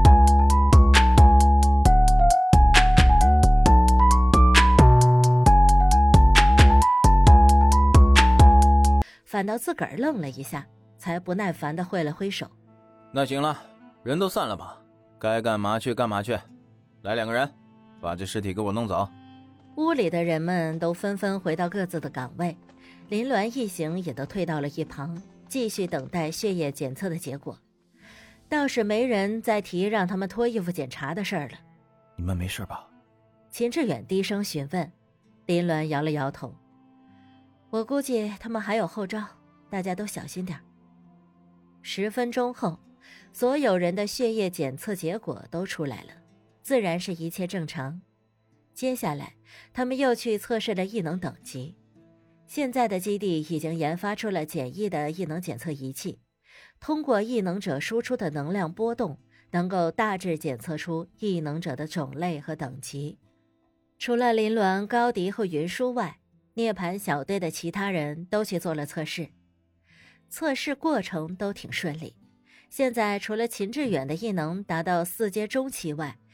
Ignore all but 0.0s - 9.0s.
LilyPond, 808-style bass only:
\new Staff \with { instrumentName = "808-style bass" } { \clef bass \time 4/4 \key cis \phrygian \tempo 4 = 133 cis,4. cis,8 b,,8 cis,4. | d,,4 r8 d,,4 d,,8 d,8 d,,8 | b,,4. b,,4 b,4. | fis,,4 cis,8 fis,,8. cis,16 cis,8 r8 fis,,8 |
cis,4. cis,8 b,,8 cis,4. | }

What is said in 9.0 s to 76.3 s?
反倒自个儿愣了一下，才不耐烦的挥了挥手：“那行了，人都散了吧，该干嘛去干嘛去。来两个人，把这尸体给我弄走。”屋里的人们都纷纷回到各自的岗位，林鸾一行也都退到了一旁，继续等待血液检测的结果。倒是没人再提让他们脱衣服检查的事儿了。你们没事吧？秦志远低声询问。林鸾摇了摇头。我估计他们还有后招，大家都小心点十分钟后，所有人的血液检测结果都出来了，自然是一切正常。接下来，他们又去测试了异能等级。现在的基地已经研发出了简易的异能检测仪器。通过异能者输出的能量波动，能够大致检测出异能者的种类和等级。除了林鸾、高迪和云舒外，涅槃小队的其他人都去做了测试。测试过程都挺顺利。现在除了秦志远的异能达到四阶中期外，